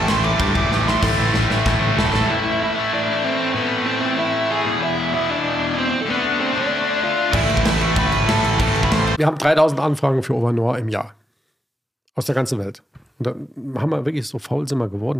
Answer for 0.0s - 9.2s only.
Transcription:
0.08 A1 A2 E3 A3 C4 E4 C6, snare, crash
0.24 A2 E3 A3 C4 E4 D6, crash
0.39 G2 A2 E3 A3 C4 E4, kick, crash
0.54 E1 A2 E3 A3 C4 E4, kick, crash
0.71 A1 A2 E3 A3 C4 E4, snare
0.87 A2 E3 A3 C4 E4 C6, snare
1.02 A1 A2 E3 A3 C4 E4, kick, snare, crash
1.18 A1 A2 E3 A3 C4 E4
1.34 A1 A2 E3 A3 C4 E4, snare
1.50 A1 A2 E3 A3 C4 E4, snare
1.66 A1 A2 E3 A3 C4 E4, kick, snare
1.80 A1 A2 E3 A3 C4 E4
1.97 E1 A2 E3 A3 C4 E4 A4 A5, snare
2.12 A1 A2 E3 A3 C4 E4, snare
2.28 A2 E3 A3 E4 E5
2.62 E4 E5
2.75 E3 A3
2.79 A2
2.94 D4 D5
3.24 C4 C5
3.53 A2 E3 A3 B3 B4
3.86 C4 C5
4.01 A2 E3 A3
4.18 E4 E5
4.51 G#4 G#5
4.63 E2 B2
4.67 E3
4.83 E4 E5
5.11 E2 B2 E3 E4 E5
5.30 D4 D5
5.77 C4 C5
6.02 D3 A4
6.08 A3 B3 D4 B4
6.40 C4 C5
6.53 A3 D4
6.57 D3 D5
7.03 F4 F5
7.32 A1 A2 E3 A3 C4 E4 E5, kick, crash
7.49 A1, crash
7.57 kick
7.65 A1 E4 E5, snare, crash
7.79 E3 A3, crash
7.84 A2
7.96 A1 B4 B5, kick, crash
8.11 G#1 A2 E3 A3 C4 E4, crash
8.28 A2 E3 A3 C4 E4 A4 A5, snare, crash
8.43 A1, crash
8.59 A1 A2 E3 A3 C4 E4 A4 A5, kick, crash
8.74 A1, crash
8.83 B4 B5, kick
8.91 A1 C5 C6, snare, crash
9.06 A2 E3 A3, crash

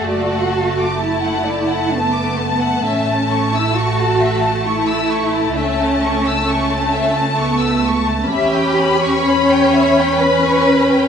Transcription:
Already playing: A3
0.05 F#1 F#4 D5 A5
0.32 F#5
0.53 A5
0.78 D6
0.99 E4 A5
1.23 F#5
1.46 D5
1.68 F#5
1.92 B3 A5
2.13 D6
2.38 A5
2.60 F#5
2.84 A1 A3 C#4 E5
3.08 A5
3.32 C#6
3.54 E4 E6
3.75 F#4 C#6
3.99 A5
4.21 E5
4.43 A5
4.65 E4 C#6
4.89 E6
5.11 C#6
5.34 A5
5.56 C#2 C#4 E5 A5
5.80 A5
6.03 C#6
6.26 E6
6.47 C#4 C#6
6.72 A5
6.94 E5
7.17 A5
7.38 B3 C#6
7.61 E6
7.87 C#6
8.08 A5
8.30 E2 C#4 G4 E5 B5
8.55 G5
8.79 B5
9.03 C#6
9.27 C#5 B5
9.51 G5
9.74 E5
9.99 G5
10.20 B4 B5
10.45 C#6
10.66 B5
10.89 G5

